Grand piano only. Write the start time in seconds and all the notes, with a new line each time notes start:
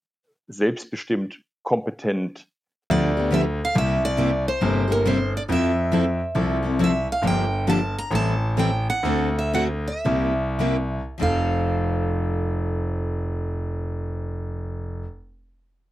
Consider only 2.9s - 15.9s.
2.90 D2
3.75 C2
4.62 G1
5.49 F2
6.35 C2
7.22 G1
8.11 A1
9.03 D2
10.06 C2
11.21 F1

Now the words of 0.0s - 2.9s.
selbstbestimmt, kompetent